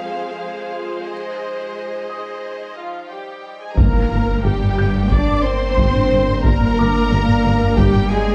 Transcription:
Already playing: cello section F2, synth drone F3 F4 C5, viola section G#3 G#4, violin section C5 F5, grand piano G5 G6
1.10 cello section G#2, synth drone D#4, violin section D#5
2.09 grand piano D#6
2.77 cello section F3, french horn section F3, viola section F4, violin section F4 F5
3.10 cello section G3, french horn section G3, viola section G4, violin section G4 G5
3.61 cello section G#3, french horn section G#3, viola section G#4, violin section G#4 G#5
3.77 detuned saw bass G1, tuba G1, double bass section G2, cello section A#3, synth drone A#3 D4 A#4, french horn section A#3, viola section A#4, violin section A#4 A#5, taiko, impact
3.95 double bass section G2
4.11 tuba G1, double bass section G2
4.43 tuba G1, double bass section G2, cello section G3, french horn section G3, viola section G4, violin section G4 G5
4.62 double bass section G2
4.78 tuba G1, double bass section G2, grand piano G6
4.95 double bass section G2
5.10 tuba G1, double bass section G2, cello section D4, french horn section D4, violin section D5 D6, viola section D5, taiko
5.28 double bass section G2
5.44 cello section C4, french horn section C4, violin section C5 C6, viola section C5
5.78 tuba G1, double bass section G2, taiko
5.96 double bass section G2
6.11 tuba G1, double bass section G2
6.28 double bass section G2
6.43 tuba G1, double bass section G2, cello section A#3, french horn section A#3, violin section A#4 A#5, viola section A#4, taiko
6.61 double bass section G2
6.78 tuba G1, double bass section G2, grand piano D6
7.10 tuba G1, double bass section G2
7.27 double bass section G2
7.44 tuba G1, double bass section G2
7.61 double bass section G2
7.77 tuba G1, double bass section G2, cello section G3, french horn section G3, violin section G4 G5, viola section G4, taiko
7.94 double bass section G2
8.10 french horn section G#3, cello section G#3, violin section G#4 G#5, viola section G#4

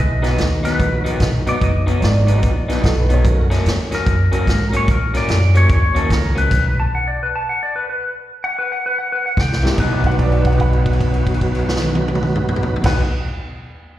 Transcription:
Already playing: upright bass B1
0.00 electric slide guitar D#5
0.22 clean electric guitar B2 F#3 B3 D#4, tonewheel organ F#3 B3 D#4 F#4 B4, snare, closed hi-hat
0.38 upright bass D#2, snare, closed hi-hat
0.63 clean electric guitar B2 F#3 B3 D#4, electric slide guitar B4, snare, closed hi-hat
0.79 upright bass A#1, tonewheel organ F#3 B3 D#4 F#4 B4, kick, closed hi-hat
1.02 clean electric guitar B2 F#3 B3 D#4, electric slide guitar A#4, closed hi-hat
1.20 upright bass B1, kick, snare, closed hi-hat
1.45 clean electric guitar B2 F#3 B3 D#4, tonewheel organ F#3 B3 D#4 F#4 B4, electric slide guitar D5, muted upright bass stroke, closed hi-hat
1.61 upright bass F#1, electric slide guitar D#5, kick, closed hi-hat
1.86 clean electric guitar B2 F#3 B3 D#4, closed hi-hat
2.00 upright bass G#1, upright piano C#5, snare, closed hi-hat
2.05 upright piano D5
2.27 clean electric guitar B2 F#3 B3 D#4, tonewheel organ F#3 B3 D#4 F#4 B4, closed hi-hat
2.43 upright bass A#1, kick, closed hi-hat
2.68 clean electric guitar B2 F#3 B3 D#4, tonewheel organ F#3 B3 D#4 F#4 B4, snare, closed hi-hat
2.84 upright bass B1, upright piano A4, kick, snare, closed hi-hat
3.00 upright piano B4
3.09 clean electric guitar B2 F#3 B3 D#4, upright piano A4, closed hi-hat
3.14 upright piano C#5
3.24 upright bass F#2, tonewheel organ F#3 A#3 C#4 F#4 A#4, kick, closed hi-hat
3.50 clean electric guitar F#2 F#3 A#3 C#4, snare, closed hi-hat
3.65 upright bass E2, snare, closed hi-hat
3.91 clean electric guitar F#2 F#3 A#3 C#4, electric slide guitar A#4, snare, closed hi-hat
4.06 upright bass F#2, kick, closed hi-hat
4.31 clean electric guitar F#2 F#3 A#3 C#4, tonewheel organ F#3 A#3 C#4 F#4 A#4, electric slide guitar A#4, muted upright bass stroke, closed hi-hat
4.47 upright bass G#2, kick, snare, closed hi-hat
4.73 clean electric guitar F#2 F#3 A#3 C#4, closed hi-hat
4.77 electric slide guitar C#5
4.88 upright bass A#2, electric slide guitar A#4, kick, closed hi-hat
5.14 clean electric guitar F#2 F#3 A#3 C#4, electric slide guitar D5, snare, closed hi-hat
5.28 upright bass F#2, snare, closed hi-hat
5.54 clean electric guitar F#2 F#3 A#3 C#4, electric slide guitar C#5, closed hi-hat
5.69 upright bass D#2, electric slide guitar C#5, kick, closed hi-hat
5.94 clean electric guitar F#2 F#3 A#3 C#4, electric slide guitar A4, closed hi-hat
6.10 upright bass C#2, electric slide guitar A#4, kick, snare, closed hi-hat
6.35 clean electric guitar F#2 F#3 A#3 C#4, electric slide guitar B4, closed hi-hat
6.51 upright bass B1, kick, closed hi-hat, crash
6.80 electric slide guitar A5
6.95 electric slide guitar F#5
7.08 electric slide guitar D5
7.23 electric slide guitar B4
7.36 electric slide guitar A5
7.49 electric slide guitar F#5
7.63 electric slide guitar D5
7.76 electric slide guitar B4
7.90 electric slide guitar B4
8.44 electric slide guitar F#5
8.59 electric slide guitar B4
8.72 electric slide guitar F#5
8.86 electric slide guitar B4
8.98 electric slide guitar F#5
9.12 electric slide guitar B4
9.26 electric slide guitar F#5
9.37 upright bass C2, electric slide guitar G5, kick, snare
9.53 snare
9.63 clean electric guitar C3 G3 A#3 E4, snare
9.71 tonewheel organ F#3 B3
9.77 upright bass B1, clean electric guitar B2 F#3 B3, tonewheel organ D#4 F#4, electric slide guitar B4, kick, crash
9.81 clean electric guitar D#4, tonewheel organ B4
10.04 upright piano F#5, kick, crash
10.11 crash
10.16 upright piano C#5, kick, crash
10.20 upright piano D5
10.32 crash
10.45 upright piano F#5, kick, crash
10.52 crash
10.60 upright piano F#5 B5, kick, crash
10.73 crash
10.86 kick, crash
10.93 crash
11.00 kick, crash
11.14 crash
11.27 kick, crash
11.34 crash
11.41 kick, crash
11.55 crash
11.69 snare
11.76 snare
11.82 high tom
11.95 high tom
12.08 high tom
12.15 mid tom
12.22 mid tom
12.35 mid tom
12.49 mid tom
12.56 mid tom
12.63 floor tom
12.76 tonewheel organ F#3, floor tom
12.81 upright bass B1, clean electric guitar B2 F#3, tonewheel organ B3 D#4, kick, crash
12.85 clean electric guitar B3 D#4, tonewheel organ F#4, electric slide guitar B4, upright piano F#5 B5, snare
12.90 tonewheel organ B4

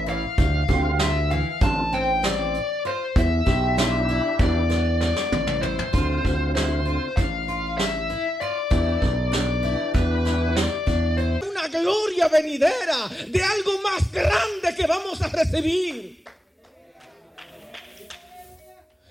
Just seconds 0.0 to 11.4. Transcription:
Already playing: fingered electric bass A1
0.06 twelve-string acoustic guitar E3, lead electric guitar F5, closed hi-hat
0.38 fingered electric bass D2, kick, closed hi-hat
0.68 fingered electric bass D2, tonewheel organ D3 C4 F4, twelve-string acoustic guitar G4, kick, closed hi-hat
0.99 twelve-string acoustic guitar F4, lead electric guitar E5, snare, closed hi-hat
1.30 twelve-string acoustic guitar E3, lead electric guitar F5, closed hi-hat
1.61 fingered electric bass A1, tonewheel organ D3 C4 F4, twelve-string acoustic guitar D4, lead electric guitar A5, kick, closed hi-hat
1.92 twelve-string acoustic guitar C4, lead electric guitar G5, closed hi-hat
2.23 twelve-string acoustic guitar C4, lead electric guitar D5, snare, closed hi-hat
2.54 closed hi-hat
2.85 twelve-string acoustic guitar F4, lead electric guitar C5, closed hi-hat
3.16 fingered electric bass E2, lead electric guitar E5, kick, closed hi-hat
3.46 fingered electric bass B1, twelve-string acoustic guitar G4, kick, snare, closed hi-hat
3.77 tonewheel organ D4 E4 G4, twelve-string acoustic guitar F4, lead electric guitar E5, snare, closed hi-hat
4.09 twelve-string acoustic guitar E4, closed hi-hat
4.39 fingered electric bass E2, tonewheel organ E3 D4 G4, twelve-string acoustic guitar D4, lead electric guitar D5, kick, closed hi-hat
4.70 twelve-string acoustic guitar B3, snare, closed hi-hat
5.01 twelve-string acoustic guitar B3, lead electric guitar D5, snare
5.16 snare
5.32 fingered electric bass A1, high tom
5.47 mid tom
5.62 twelve-string acoustic guitar E4, lead electric guitar C5, mid tom
5.79 floor tom
5.93 fingered electric bass D2, tonewheel organ D3 C4 F4, twelve-string acoustic guitar F4, kick, closed hi-hat
6.24 fingered electric bass D2, kick, closed hi-hat
6.55 twelve-string acoustic guitar E4, lead electric guitar C5, snare, closed hi-hat
6.85 tonewheel organ D3 C4 F4, twelve-string acoustic guitar F4, closed hi-hat
7.16 fingered electric bass A1, twelve-string acoustic guitar D4, lead electric guitar F5, kick, closed hi-hat
7.48 twelve-string acoustic guitar F4, closed hi-hat
7.78 lead electric guitar E5, snare, closed hi-hat
8.10 twelve-string acoustic guitar E4, closed hi-hat
8.40 twelve-string acoustic guitar F4, lead electric guitar D5, closed hi-hat
8.71 fingered electric bass E2, tonewheel organ E3 D4 G4, twelve-string acoustic guitar E4, kick, closed hi-hat
9.02 fingered electric bass B1, kick, closed hi-hat
9.32 twelve-string acoustic guitar D4, lead electric guitar D5, snare, closed hi-hat
9.63 tonewheel organ E3 D4 G4, twelve-string acoustic guitar E4, closed hi-hat
9.94 fingered electric bass E2, twelve-string acoustic guitar D4, lead electric guitar B4, kick, closed hi-hat
10.25 twelve-string acoustic guitar E4, snare, closed hi-hat
10.56 lead electric guitar D5, snare, closed hi-hat
10.86 fingered electric bass E2, twelve-string acoustic guitar D4, kick, closed hi-hat
11.18 twelve-string acoustic guitar E4, lead electric guitar C5, closed hi-hat

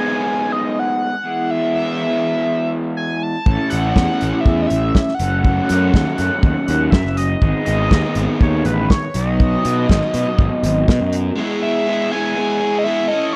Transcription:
Already playing: overdriven electric guitar G#2 D#3 G#3 B3 D#4 G#4, analog synth lead G#5
0.52 analog synth lead D#5
0.79 analog synth lead F#5
1.23 overdriven electric guitar E3 G#3 B3 E4 G#4
1.51 analog synth lead E5
1.75 analog synth lead E5
2.97 analog synth lead G#5
3.23 analog synth lead A5
3.46 picked electric bass A1, overdriven electric guitar A2 E3 A3 C#4, kick
3.50 overdriven electric guitar E4 A4
3.70 picked electric bass A1, analog synth lead F#5, closed hi-hat
3.96 picked electric bass E2, kick, snare
4.21 picked electric bass A1, closed hi-hat
4.41 analog synth lead E5
4.46 picked electric bass E2, kick
4.62 analog synth lead D#5
4.67 analog synth lead E5, closed hi-hat
4.71 picked electric bass A1
4.95 kick, snare
5.08 snare
5.14 analog synth lead F#5
5.19 picked electric bass F#1, overdriven electric guitar F#3 A3 C#4 A4, closed hi-hat
5.24 overdriven electric guitar F#4
5.44 kick
5.69 picked electric bass F#2, closed hi-hat
5.94 picked electric bass D#2, kick, snare
6.18 picked electric bass F#2, closed hi-hat
6.43 picked electric bass D#2, kick
6.68 picked electric bass D#2, closed hi-hat
6.91 picked electric bass F#2, analog synth lead E5, kick, snare
7.05 picked electric bass F#1, snare
7.17 analog synth lead D#5, closed hi-hat
7.41 picked electric bass G#1, overdriven electric guitar G#2 D#3 G#3 B3 D#4 G#4, kick
7.66 picked electric bass G#1, analog synth lead D#5, closed hi-hat
7.91 picked electric bass D#2, kick, snare
8.15 picked electric bass G#1, closed hi-hat
8.41 picked electric bass D#2, analog synth lead C#5, kick
8.65 picked electric bass A1, analog synth lead B4, closed hi-hat
8.90 analog synth lead C#5, kick, snare
9.14 picked electric bass B1, overdriven electric guitar B2 D#3 F#3 B3 D#4 F#4, analog synth lead D#5, closed hi-hat
9.18 overdriven electric guitar F#3
9.40 kick
9.65 picked electric bass B2, closed hi-hat
9.89 picked electric bass G#1, kick, snare
10.14 picked electric bass B2, closed hi-hat
10.39 picked electric bass G#1, kick
10.63 picked electric bass G#1, closed hi-hat
10.88 picked electric bass B2, kick, snare
11.00 picked electric bass F#2
11.13 closed hi-hat
11.35 overdriven electric guitar G#3 B3 E4 G#4, tonewheel organ G#4 E5 C#6
11.62 overdriven electric guitar B3 E4 G#4, analog synth lead E5
11.87 overdriven electric guitar G#3 B3 E4 G#4
12.12 overdriven electric guitar G#3 B3 E4 G#4, analog synth lead G#5
12.35 overdriven electric guitar G#3 B3 E4 G#4, analog synth lead G#5
12.60 overdriven electric guitar B3 E4 G#4
12.79 analog synth lead D#5
12.84 overdriven electric guitar G#3 B3 E4 G#4, analog synth lead E5
13.08 overdriven electric guitar C#4 E4 A4, tonewheel organ A4 G#5, analog synth lead D#5
13.33 analog synth lead C#5

